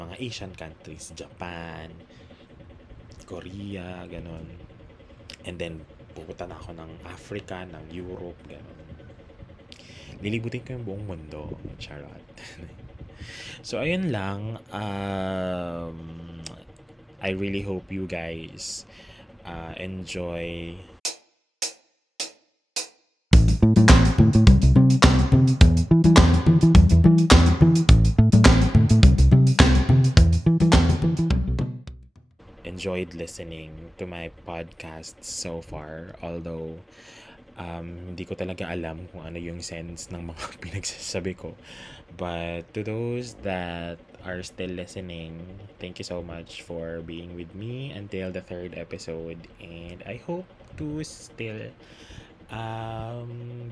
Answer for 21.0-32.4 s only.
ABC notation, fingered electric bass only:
X:1
M:4/4
L:1/16
Q:1/4=105
K:Clyd
V:1 name="Fingered electric bass" clef=bass
z16 | A,,,2 A,, A,, A,,,2 A,, A,, C,, C,, C,2 C,,2 C,2 | E,,2 E, E, E,,2 E, E, E,, E,, E,2 E,,2 E,2 | A,,,2 A,, A,, A,,,2 A,, A,, C,, C,, C,2 C,,2 C,2 |
E,,2 E, E, E,,2 E, E, B,,, B,,, B,,2 B,,,2 B,,2 |]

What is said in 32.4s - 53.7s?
enjoyed listening to my podcast so far. Although, um, hindi ko talaga alam kung ano yung sense ng mga pinagsasabi ko. But to those that are still listening, thank you so much for being with me until the third episode. And I hope to still um,